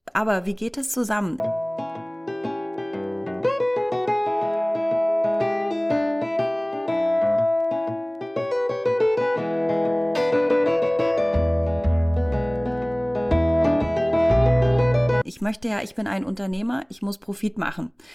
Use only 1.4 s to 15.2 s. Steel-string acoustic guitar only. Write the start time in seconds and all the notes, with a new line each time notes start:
Already playing: E3 E4
1.44 A2
1.78 C#4
1.95 A2
2.27 G4
2.43 A2 C#4
2.78 G4
2.93 G2
3.26 F#2
3.43 E2 C#5
3.60 B4
3.76 G#4
3.92 E2 F#4
4.07 G#4
4.26 E4
4.41 E2 G#3
4.75 E4
4.91 E2
5.24 G#3
5.40 E2 G4
5.71 E4
5.89 E2 D4
6.21 E4
6.39 E2 G4
6.73 D4
6.88 F#2 E4
7.21 G#2
7.38 A2
7.71 C#4
7.87 A2
8.21 G4
8.36 A2 C#5
8.51 B4
8.69 G4 C#5
8.85 A2 B4
9.00 A4
9.17 C#4 B4
9.36 E2 E3 G#3 B3 E4
9.69 G#3
9.85 E2
10.15 B3 D4 B4
10.32 E2 D4 B4
10.50 D4 B4
10.66 E4 C#5
10.82 E2 E4 C#5
10.99 E4 C#5
11.17 G#3 D5
11.33 E2
11.66 G#3
11.84 E2
12.16 B3
12.32 E2 G#3
12.65 B3
12.82 E2
13.15 G#3
13.31 E2 E4
13.64 G#3 D4
13.80 E2 E4
13.96 G4
14.13 G#3 E4
14.30 E2 G4
14.45 B4
14.62 G#3 G4
14.78 E2 B4
14.94 D5
15.09 G#3 B4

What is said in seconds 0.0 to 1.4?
Aber wie geht es zusammen?